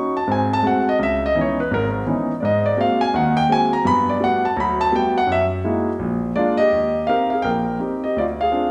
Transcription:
0.00 0.15 C#4 medium
0.00 0.15 D#4 medium
0.00 0.15 F#4 medium
0.00 0.12 C#6 loud
0.17 0.28 A5 medium
0.28 0.58 G#2 medium
0.28 0.58 C4 medium
0.32 0.51 G#5 medium
0.53 0.64 A5 loud
0.63 0.87 G#3 medium
0.63 0.87 A3 medium
0.63 0.87 C4 soft
0.63 0.87 F#4 medium
0.67 0.87 F#5 medium
0.89 0.98 D#5 medium
0.99 1.30 C#2 medium
0.99 1.01 D#5 medium
1.03 1.23 E5 loud
1.26 1.36 D#5 loud
1.35 1.59 E3 medium
1.35 1.59 B3 soft
1.35 1.59 C#4 soft
1.35 1.59 D#4 medium
1.41 1.60 C#5 medium
1.60 1.71 B4 medium
1.71 2.01 G#1 medium
1.71 2.02 G#2 medium
1.71 1.86 A#4 medium
2.06 2.30 E3 medium
2.06 2.30 B3 soft
2.06 2.30 C#4 medium
2.06 2.31 D#4 medium
2.40 2.73 G#2 medium
2.40 2.43 D5 medium
2.45 2.65 D#5 medium
2.66 2.78 D5 medium
2.77 3.01 G#3 medium
2.77 3.01 A#3 medium
2.77 3.02 C4 medium
2.77 3.02 F#4 medium
2.77 3.01 F5 loud
3.01 3.13 G#5 loud
3.14 3.44 D#2 medium
3.14 3.44 D#3 medium
3.14 3.37 F#5 medium
3.37 3.49 G5 loud
3.49 3.73 G#3 medium
3.49 3.73 A#3 medium
3.49 3.73 C4 medium
3.49 3.73 F#4 medium
3.49 3.73 G#5 loud
3.73 3.85 A#5 loud
3.85 4.16 G2 medium
3.85 4.16 B3 medium
3.85 4.08 B5 loud
4.09 4.21 D5 medium
4.20 4.44 G3 medium
4.20 4.45 A3 medium
4.20 4.45 B3 medium
4.20 4.45 F#4 medium
4.20 4.44 F#5 loud
4.45 4.57 A5 medium
4.56 4.87 D2 medium
4.56 4.87 F#3 medium
4.56 4.59 A#5 medium
4.56 4.80 B5 loud
4.81 4.93 A5 loud
4.92 5.16 G3 medium
4.92 5.16 A3 medium
4.92 5.17 B3 medium
4.92 5.17 F#4 medium
4.92 5.16 G5 loud
5.18 5.29 F#5 loud
5.27 5.58 F#2 medium
5.32 5.44 E5 loud
5.64 5.88 G#3 medium
5.64 5.88 A#3 medium
5.64 5.89 D#4 medium
5.64 5.88 E4 medium
5.64 5.89 F#4 medium
5.99 6.30 A#1 medium
6.36 6.60 G#3 medium
6.36 6.60 A#3 medium
6.36 6.60 D4 medium
6.36 6.58 F4 medium
6.36 6.59 D5 medium
6.57 7.05 G4 medium
6.57 7.09 D#5 loud
6.72 7.03 D#2 medium
7.07 7.32 C4 medium
7.07 7.32 D#4 soft
7.07 7.33 G4 medium
7.07 7.30 A#4 medium
7.07 7.28 F5 medium
7.30 7.44 G#4 medium
7.30 7.44 F5 medium
7.42 7.75 A#1 medium
7.42 7.78 A#4 medium
7.42 7.76 G5 medium
7.79 8.04 C4 medium
7.79 8.04 D#4 soft
7.79 8.03 G4 medium
8.04 8.16 G4 medium
8.04 8.17 D#5 medium
8.16 8.47 D2 medium
8.16 8.25 F4 medium
8.16 8.23 D5 medium
8.41 8.70 G#4 medium
8.41 8.70 F5 medium
8.51 8.70 C4 medium
8.51 8.70 D4 medium
8.51 8.70 F4 medium

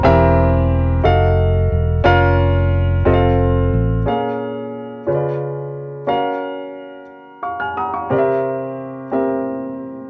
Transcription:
0.03 1.01 E1 loud
0.03 1.01 E3 medium
0.03 0.96 C4 medium
0.03 0.96 G4 medium
0.03 0.96 A#4 medium
0.03 0.96 E5 loud
1.03 1.68 F1 loud
1.03 1.96 D#4 medium
1.03 1.96 F#4 medium
1.03 1.97 A4 medium
1.03 1.97 F5 medium
1.72 2.03 E1 medium
2.04 3.02 F1 loud
2.04 2.97 C#4 medium
2.04 2.97 F4 medium
2.04 2.97 A#4 medium
2.04 2.98 F5 loud
3.05 3.69 F1 medium
3.05 3.98 C4 medium
3.05 3.98 F4 medium
3.05 3.99 A4 medium
3.05 3.13 D#5 medium
3.14 4.02 F5 medium
3.73 4.04 A1 medium
4.06 5.04 A#2 soft
4.06 4.99 C#4 medium
4.06 4.99 G#4 medium
4.06 4.99 A#4 medium
4.06 5.00 F5 medium
5.07 6.05 C#3 soft
5.07 6.00 C#4 soft
5.07 6.00 F4 soft
5.07 6.01 B4 soft
5.07 5.14 C#5 soft
5.15 6.04 D5 soft
6.07 7.01 C#4 medium
6.07 7.01 F#4 medium
6.07 7.01 A#4 medium
6.07 7.02 F5 medium
7.43 7.60 F5 soft
7.43 7.59 C#6 soft
7.60 7.77 G#5 soft
7.60 7.76 F6 soft
7.77 7.94 F#5 soft
7.77 8.09 A#5 soft
7.77 7.94 D#6 medium
7.94 8.26 F5 soft
7.94 8.26 C#6 soft
8.10 9.09 C3 medium
8.10 9.04 C4 medium
8.10 9.04 G4 medium
8.10 9.04 A#4 medium
8.10 8.18 D5 medium
8.18 9.08 E5 medium
9.12 10.05 C4 medium
9.12 10.06 G4 soft
9.12 10.06 A#4 soft
9.12 10.06 E5 medium

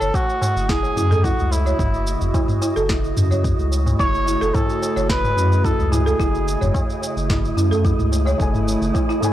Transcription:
0.00 0.11 F#1 medium
0.00 9.32 C#3 medium
0.00 9.32 A3 medium
0.00 9.32 E4 medium
0.00 8.38 F#4 medium
0.00 0.16 A4 loud
0.00 0.08 C#5 medium
0.00 9.32 D#5 medium
0.00 tabla tin soft
0.00 shaker soft
0.14 0.71 F#4 loud
0.14 kick loud
0.14 tabla na medium
0.14 shaker soft
0.30 shaker soft
0.41 mid tom medium
0.41 tabla na medium
0.41 tabla tin medium
0.41 shaker medium
0.56 0.92 F#1 medium
0.56 shaker soft
0.69 0.95 E4 medium
0.69 1.25 G#4 loud
0.69 kick loud
0.69 snare medium
0.69 shaker soft
0.83 tabla na medium
0.83 shaker soft
0.96 1.33 F#2 medium
0.96 1.10 E4 medium
0.96 tabla ge medium
0.96 shaker medium
1.11 1.23 A4 medium
1.11 mid tom medium
1.11 shaker soft
1.24 1.38 E4 loud
1.24 1.53 F#4 loud
1.24 kick loud
1.24 shaker soft
1.38 1.74 C#2 medium
1.38 tabla ge medium
1.38 shaker soft
1.51 2.62 E4 medium
1.51 tabla tin medium
1.51 shaker medium
1.66 1.74 C#5 medium
1.66 tabla tin soft
1.66 shaker soft
1.79 2.16 F#1 loud
1.79 kick loud
1.79 mid tom medium
1.79 shaker soft
1.94 shaker soft
2.07 shaker medium
2.21 2.31 F#1 loud
2.21 tabla tin soft
2.21 tabla ge medium
2.21 shaker soft
2.34 2.60 E4 medium
2.34 kick loud
2.34 tabla na medium
2.34 shaker soft
2.48 mid tom medium
2.48 shaker soft
2.62 2.75 E4 medium
2.62 tabla na medium
2.62 tabla tin medium
2.62 shaker medium
2.76 3.12 F#1 medium
2.76 2.88 A4 loud
2.76 shaker soft
2.89 3.03 E4 loud
2.89 kick loud
2.89 snare medium
2.89 shaker soft
3.04 shaker soft
3.16 3.53 F#2 medium
3.16 mid tom medium
3.16 shaker medium
3.31 3.39 C#5 medium
3.31 tabla ge medium
3.31 shaker soft
3.44 kick loud
3.44 shaker soft
3.59 3.94 C#2 medium
3.59 shaker soft
3.71 tabla tin medium
3.71 shaker medium
3.86 mid tom medium
3.86 tabla na medium
3.86 tabla tin soft
3.86 shaker soft
3.99 4.36 F#1 medium
3.99 4.26 E4 medium
3.99 4.56 C#5 loud
3.99 kick loud
3.99 shaker soft
4.14 shaker soft
4.27 4.40 E4 medium
4.27 shaker medium
4.41 4.51 F#1 loud
4.41 4.53 A4 loud
4.41 tabla tin soft
4.41 shaker soft
4.54 4.68 E4 medium
4.54 5.09 A4 loud
4.54 kick loud
4.54 mid tom medium
4.54 tabla na medium
4.54 shaker soft
4.69 shaker soft
4.82 tabla na medium
4.82 tabla tin medium
4.82 shaker medium
4.96 5.32 F#1 medium
4.96 5.04 C#5 medium
4.96 shaker soft
5.09 5.66 B4 loud
5.09 kick loud
5.09 snare medium
5.09 shaker soft
5.24 mid tom medium
5.24 tabla na medium
5.24 shaker soft
5.37 5.73 F#2 medium
5.37 tabla ge medium
5.37 shaker medium
5.52 shaker soft
5.64 5.91 E4 medium
5.64 5.93 A4 loud
5.64 kick loud
5.64 shaker soft
5.78 6.14 C#2 medium
5.78 tabla ge medium
5.78 shaker soft
5.92 6.05 E4 medium
5.92 7.02 G#4 medium
5.92 mid tom medium
5.92 tabla tin medium
5.92 shaker medium
6.06 6.18 A4 loud
6.06 tabla tin soft
6.06 shaker soft
6.19 6.56 F#1 loud
6.19 6.33 E4 loud
6.19 kick loud
6.19 shaker soft
6.35 shaker soft
6.48 shaker medium
6.61 6.71 F#1 medium
6.61 6.69 C#5 medium
6.61 mid tom medium
6.61 tabla tin soft
6.61 tabla ge medium
6.61 shaker soft
6.74 kick medium
6.74 tabla na medium
6.74 shaker soft
6.90 shaker soft
7.02 tabla na medium
7.02 tabla tin soft
7.02 shaker medium
7.16 7.52 F#1 medium
7.16 shaker soft
7.30 7.56 E4 medium
7.30 kick loud
7.30 snare medium
7.30 mid tom medium
7.30 shaker soft
7.45 shaker soft
7.57 7.93 F#2 medium
7.57 7.70 E4 medium
7.57 shaker medium
7.71 7.83 A4 medium
7.71 tabla ge medium
7.71 shaker soft
7.85 7.98 E4 loud
7.85 kick loud
7.85 shaker soft
7.99 8.35 C#2 medium
7.99 mid tom medium
7.99 shaker soft
8.12 tabla tin medium
8.12 shaker medium
8.25 8.34 C#5 medium
8.25 tabla na medium
8.25 tabla tin soft
8.25 shaker soft
8.38 8.76 F#1 medium
8.38 9.18 A3 medium
8.38 9.19 E4 medium
8.38 9.20 G#5 medium
8.38 kick loud
8.38 shaker soft
8.54 mid tom medium
8.54 shaker soft
8.68 shaker medium
8.81 8.91 F#1 medium
8.81 tabla tin soft
8.81 shaker soft
8.94 9.08 E4 medium
8.94 kick loud
8.94 tabla na medium
8.94 shaker soft
9.09 9.21 E4 loud
9.09 shaker soft
9.20 9.32 A3 medium
9.20 9.32 E4 medium
9.20 mid tom medium
9.20 tabla na medium
9.20 tabla tin medium
9.20 shaker medium
9.25 9.32 G#5 medium

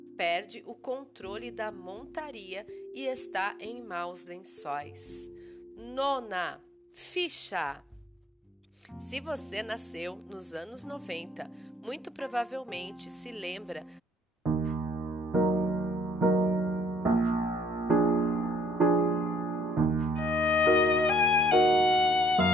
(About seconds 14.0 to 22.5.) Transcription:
14.46 15.32 D#2 soft
15.34 16.17 F#3 soft
15.34 16.18 D#4 soft
15.34 16.18 A#4 soft
16.21 17.02 F#3 soft
16.21 17.02 D#4 soft
16.21 17.02 A#4 soft
17.05 17.87 A#1 soft
17.90 18.77 F3 soft
17.90 18.77 D4 soft
17.90 18.77 G#4 soft
18.80 19.73 F3 soft
18.80 19.73 D4 soft
18.80 19.73 G#4 soft
19.77 20.63 D#2 soft
20.21 21.11 D#5 soft
20.66 21.48 D#4 soft
20.66 21.48 F#4 soft
20.66 21.49 A#4 soft
21.09 21.52 G#5 soft
21.51 22.34 D#4 soft
21.51 22.35 F#4 soft
21.51 22.35 A#4 soft
21.51 22.41 F#5 soft
22.38 22.53 F#2 soft
22.38 22.53 F5 medium

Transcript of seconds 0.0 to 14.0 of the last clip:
perde o controle da montaria e está em maus lençóis. Nona, ficha. Se você nasceu nos anos 90, muito provavelmente se lembra